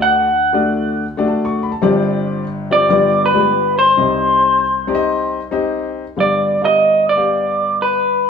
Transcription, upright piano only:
0.00 1.77 D2 medium
0.00 1.77 D3 medium
0.00 0.26 A3 medium
0.00 0.26 D4 medium
0.00 0.26 F#4 medium
0.00 0.26 D5 medium
0.53 1.02 A3 medium
0.53 1.02 D4 medium
0.53 1.03 F#4 medium
0.53 1.03 D5 medium
1.17 1.69 A3 medium
1.17 1.69 D4 medium
1.17 1.69 F#4 medium
1.17 1.69 D5 medium
1.28 1.44 A5 medium
1.45 1.61 C#6 medium
1.63 1.72 B5 medium
1.72 1.98 A5 medium
1.82 2.86 G1 medium
1.82 2.86 G2 medium
1.82 2.43 C4 medium
1.82 2.44 F4 medium
1.82 2.44 G4 medium
1.82 2.44 D5 loud
2.70 2.90 C4 medium
2.70 2.88 F4 medium
2.70 2.88 G4 medium
2.70 2.89 D5 medium
2.89 3.95 G1 medium
2.89 3.95 G2 medium
2.89 3.29 B3 medium
2.89 3.29 F4 medium
2.89 3.29 G4 medium
2.89 3.29 D5 loud
3.33 3.38 G#3 medium
3.33 3.86 F4 medium
3.33 3.86 G4 medium
3.33 3.86 D5 medium
3.40 3.89 B3 medium
3.97 6.12 C2 medium
3.97 6.12 C3 medium
3.97 4.60 C4 medium
3.97 4.60 D#4 medium
3.97 4.60 G4 medium
3.97 4.61 D#5 medium
4.87 5.37 C4 medium
4.87 5.37 D#4 medium
4.87 5.37 G4 medium
4.87 4.93 D5 medium
4.95 5.41 D#5 loud
5.51 6.03 C4 medium
5.51 6.03 D#4 medium
5.51 6.04 G4 medium
5.51 6.04 D#5 medium
6.16 8.29 G1 medium
6.16 8.29 G2 medium
6.16 6.54 B3 medium
6.16 6.54 G4 medium
6.16 6.54 F5 medium
6.61 7.05 B3 medium
6.61 7.05 G4 medium
6.61 7.06 F5 medium
7.16 7.96 B3 medium
7.16 7.97 G4 medium
7.16 7.97 F5 medium

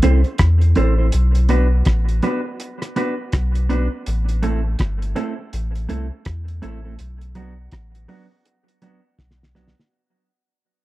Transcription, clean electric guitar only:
0.03 0.20 C4 medium
0.03 0.20 E4 medium
0.03 0.20 A4 medium
0.03 0.20 C5 medium
0.76 0.93 C4 medium
0.76 0.93 E4 medium
0.76 0.93 A4 medium
0.76 0.94 C5 medium
0.98 1.07 C4 soft
0.98 1.07 E4 medium
0.98 1.07 A4 medium
0.98 1.07 C5 medium
1.49 1.66 B3 medium
1.49 1.66 D4 medium
1.49 1.67 F#4 medium
1.49 1.67 B4 medium
2.23 2.40 B3 medium
2.23 2.40 D4 medium
2.23 2.40 F#4 medium
2.23 2.40 B4 medium
2.45 muted clean electric guitar stroke soft
2.96 3.13 B3 medium
2.96 3.13 D4 medium
2.96 3.13 F#4 medium
2.96 3.14 B4 loud
3.69 3.86 B3 medium
3.69 3.86 D4 loud
3.69 3.87 F#4 medium
3.69 3.87 B4 medium
4.43 4.59 A3 medium
4.43 4.60 C4 loud
4.43 4.60 E4 loud
4.43 4.60 A4 loud
5.16 5.33 A3 medium
5.16 5.33 C4 medium
5.16 5.33 E4 medium
5.16 5.33 A4 loud
5.38 muted clean electric guitar stroke soft
5.89 6.06 A3 medium
5.89 6.06 C4 medium
5.89 6.06 E4 medium
5.89 6.06 A4 medium
6.62 6.79 A3 medium
6.62 6.79 C4 medium
6.62 6.79 E4 loud
6.62 6.80 A4 loud
6.85 6.94 A3 medium
6.85 6.94 C4 medium
6.85 6.93 E4 medium
6.85 6.93 A4 medium
7.35 7.52 F#3 medium
7.35 7.53 B3 medium
7.35 7.53 D4 medium
7.35 7.53 F#4 loud
8.08 8.25 F#3 medium
8.08 8.26 B3 medium
8.08 8.26 D4 medium
8.08 8.26 F#4 medium
8.31 muted clean electric guitar stroke soft
8.82 8.99 F#3 medium
8.82 8.99 B3 medium
8.82 8.99 D4 medium
8.82 9.00 F#4 medium
9.55 9.72 F#3 medium
9.55 9.72 B3 loud
9.55 9.72 D4 loud
9.55 9.73 F#4 medium

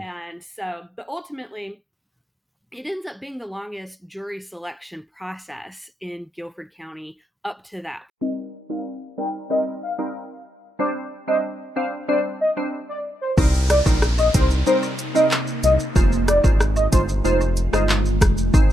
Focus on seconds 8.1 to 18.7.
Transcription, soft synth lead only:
8.22 8.31 D#5 loud
8.70 8.80 F5 medium
9.18 9.28 G5 medium
9.51 9.61 D#5 medium
9.83 9.93 F5 medium
10.80 10.90 D5 loud
11.28 11.38 D#5 medium
11.76 11.86 F5 medium
12.09 12.18 D5 medium
12.41 12.51 D#5 medium
12.89 12.99 D5 medium
13.21 13.31 C5 medium
13.70 13.80 D5 medium
14.18 14.28 D#5 medium
14.34 14.44 C5 medium
14.67 14.77 C5 medium
15.15 15.25 D#5 medium
15.64 15.73 D#5 medium
16.28 16.38 D5 medium
16.76 16.86 D#5 medium
16.93 17.02 C5 medium
17.25 17.35 C5 medium
17.73 17.83 D#5 medium

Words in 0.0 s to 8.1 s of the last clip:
and so but ultimately. It ends up being the longest jury selection process in Guilford County up to that